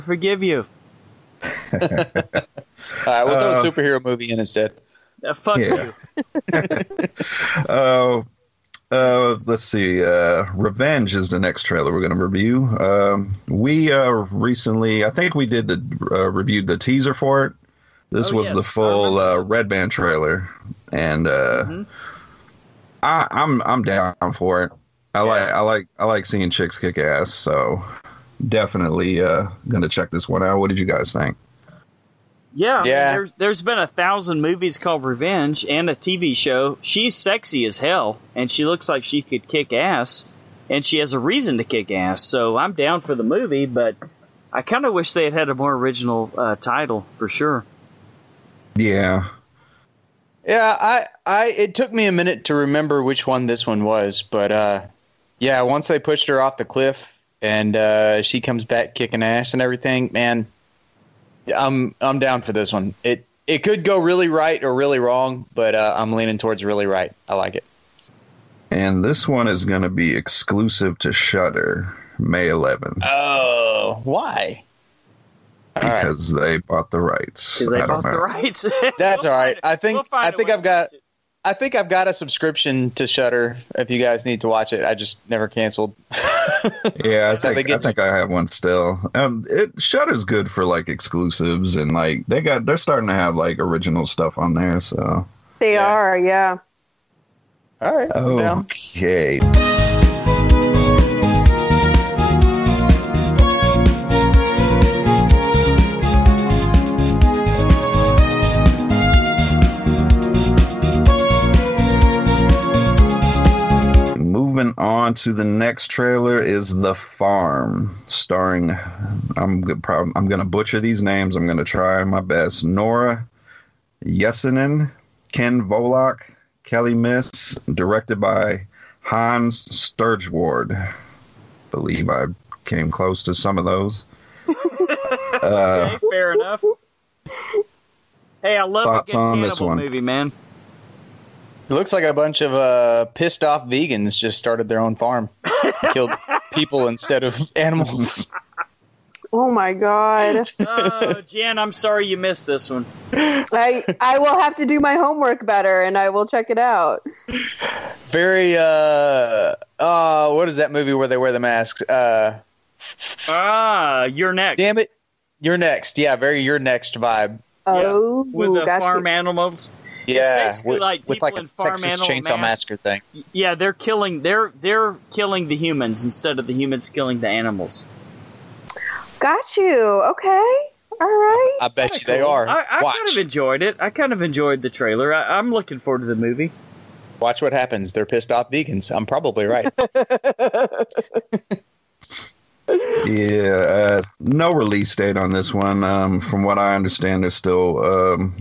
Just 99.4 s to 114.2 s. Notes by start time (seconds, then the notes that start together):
Already playing: C#3 F3 G#3 F4 G#4
99.42 C#2, closed hi-hat, mid tom
99.54 B2 D#3 B3 D#4 G#4 D#5, kick, closed hi-hat, crash
99.66 closed hi-hat
99.78 G#1, open hi-hat
99.90 G#1 B3 D#4 G#4 D#5, closed hi-hat
100.02 kick, snare, closed hi-hat
100.14 closed hi-hat
100.26 G#1 B3 D#4 G#4 B4 D#5, open hi-hat
100.38 G#1, closed hi-hat
100.49 B3 D#4 G#4 B4 D#5, kick, closed hi-hat
100.62 closed hi-hat
100.74 G#1 C#5, open hi-hat
100.86 G#1 B3 D#4 G#4 D#5, closed hi-hat
100.98 B4, kick, snare, closed hi-hat
101.10 B3 D#4 G#4 D#5, closed hi-hat
101.22 G#2 G#4, open hi-hat
101.34 G#1, closed hi-hat
101.45 F#3 A#3 F4 F#4 A#4 D#5 F5, kick, closed hi-hat
101.58 closed hi-hat
101.70 D#2, open hi-hat
101.82 D#2 A#3 F4 F#4 D#5, closed hi-hat
101.94 kick, snare, closed hi-hat
102.06 closed hi-hat
102.18 D#2 A#3 F4 F#4 G#4 D#5, open hi-hat
102.30 D#2, closed hi-hat
102.41 A#3 F4 F#4 D#5, kick, closed hi-hat
102.54 closed hi-hat
102.66 A#1 F4, open hi-hat
102.78 A#1 A#3 F4 F#4 D#5, closed hi-hat
102.89 kick, snare, closed hi-hat
103.02 A#3 F4 F#4 D#5, closed hi-hat
103.14 D#2, open hi-hat
103.26 D#2, closed hi-hat
103.38 C#3 F3 A#3 C#4 F4 A#4 C#5, kick, closed hi-hat
103.50 closed hi-hat
103.62 A#1, open hi-hat
103.74 A#1 A#3 C#4 F4 C#5, closed hi-hat
103.86 kick, snare, closed hi-hat
103.98 closed hi-hat
104.10 A#1 A#3 C#4 F4 A#4 C#5, open hi-hat
104.22 A#1, closed hi-hat
104.34 A#3 C#4 F4 A#4 C#5, kick, closed hi-hat
104.46 closed hi-hat
104.57 A#1 B4, open hi-hat
104.70 A#1 A#3 C#4 F4 C#5, closed hi-hat
104.82 A#4, kick, snare, closed hi-hat
104.94 A#3 C#4 F4 C#5, closed hi-hat
105.06 A#2 G#4, open hi-hat
105.18 A#1, closed hi-hat
105.29 G#3 C#4 F4 G#4 A#4 C#5, kick, closed hi-hat
105.42 closed hi-hat
105.54 C#2, open hi-hat
105.65 C#2 G#3 C#4 F4 C#5, closed hi-hat
105.78 kick, snare, closed hi-hat
105.90 closed hi-hat
106.02 C#2 G#3 C#4 F4 G#4 C#5, open hi-hat
106.14 C#2, kick, closed hi-hat
106.26 G#3 C#4 F4 F#4 C#5, kick, closed hi-hat
106.38 closed hi-hat
106.50 G#1 F4, open hi-hat
106.62 G#1, closed hi-hat
106.74 G#3 C#4 F4 C#5, kick, snare, closed hi-hat
106.86 closed hi-hat
106.98 C#2 G#3 C#4 F4 C#5, open hi-hat
107.09 G#1, closed hi-hat
107.22 B2 D#3 B3 D#4 G#4 D#5, kick, closed hi-hat
107.34 closed hi-hat
107.46 G#1, open hi-hat
107.58 G#1 B3 D#4 G#4 C#5 D#5, closed hi-hat
107.70 kick, snare, closed hi-hat
107.83 closed hi-hat
107.93 G#1 B3 D#4 G#4 D#5, open hi-hat
108.06 G#1, closed hi-hat
108.18 B3 D#4 G#4 D#5, kick, closed hi-hat
108.30 closed hi-hat
108.42 G#1, open hi-hat
108.53 G#1 B3 D#4 G#4 D#5, closed hi-hat
108.66 kick, snare, closed hi-hat
108.78 B3 D#4 G#4 D#5, closed hi-hat
108.90 G#2 F5, open hi-hat
109.02 G#1, closed hi-hat
109.14 F#3 A#3 F4 F#4 D#5 F5, kick, closed hi-hat
109.25 closed hi-hat
109.38 D#2, open hi-hat
109.50 D#2 A#3 F4 F#4 D#5, closed hi-hat
109.62 kick, snare, closed hi-hat
109.74 closed hi-hat
109.86 D#2 A#3 F4 F#4 D#5, open hi-hat
109.98 D#2, closed hi-hat
110.10 A#3 F4 F#4 D#5, kick, closed hi-hat
110.22 closed hi-hat
110.34 A#1, open hi-hat
110.46 A#1 A#3 F4 F#4 D#5, closed hi-hat
110.57 kick, snare, closed hi-hat
110.70 A#3 F4 F#4 D#5, closed hi-hat
110.82 D#2, open hi-hat
110.94 D#2, closed hi-hat
111.06 C#3 F3 A#3 C#4 F4 A#4 C#5, kick, closed hi-hat
111.19 closed hi-hat
111.30 A#1, open hi-hat
111.42 A#1 A#3 C#4 F4 C#5, closed hi-hat
111.54 B4, kick, snare, closed hi-hat
111.66 closed hi-hat
111.78 A#1 A#3 C#4 F4 A#4 C#5, open hi-hat
111.90 A#1, closed hi-hat
112.01 A#3 C#4 F4 C#5, kick, closed hi-hat
112.13 closed hi-hat
112.26 A#1 A#4, open hi-hat
112.38 A#1 A#3 C#4 F4 C#5, closed hi-hat
112.49 C#5, kick, snare, closed hi-hat
112.62 A#3 C#4 F4 C#5, closed hi-hat
112.74 A#2, open hi-hat
112.86 A#1, closed hi-hat
112.97 G#3 C#4 F4 G#4 C#5, kick, closed hi-hat
113.10 closed hi-hat
113.22 C#2, open hi-hat
113.34 C#2 G#3 C#4 F4 C#5, closed hi-hat
113.45 kick, snare, closed hi-hat
113.58 closed hi-hat
113.70 C#2 G#3 C#4 F4 C#5, open hi-hat
113.82 C#2, closed hi-hat
113.94 G#3 C#4 F4 C#5, kick, closed hi-hat
114.06 closed hi-hat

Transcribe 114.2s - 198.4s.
moving on to the next trailer is The Farm, starring I'm g- prob- I'm gonna butcher these names. I'm gonna try my best. Nora Yesenen, Ken Volok, Kelly Miss, directed by Hans Sturgeward. Believe I came close to some of those. uh, Okay, fair enough. Hey, I love Thoughts on this one? movie, man. It looks like a bunch of uh, pissed off vegans just started their own farm, killed people instead of animals. Oh my god. Oh, Jan, I'm sorry you missed this one. I I will have to do my homework better and I will check it out. Very. Uh, uh, what is that movie where they wear the masks? Uh, Ah, you're next. damn it, you're next. Yeah, very you're next vibe. Oh, With the gotcha. farm animals. Yeah, basically with, like with people like a farm Texas Chainsaw masks. Massacre thing. Yeah, they're killing. They're they're killing the humans instead of the humans killing the animals. Got you. Okay. All right. I bet you they are. I, I Watch, kind of enjoyed it. I kind of enjoyed the trailer. I, I'm looking forward to the movie. watch what happens. They're pissed off vegans. I'm probably right. Yeah, uh, no release date on this one. Um, from what I understand, they're still um,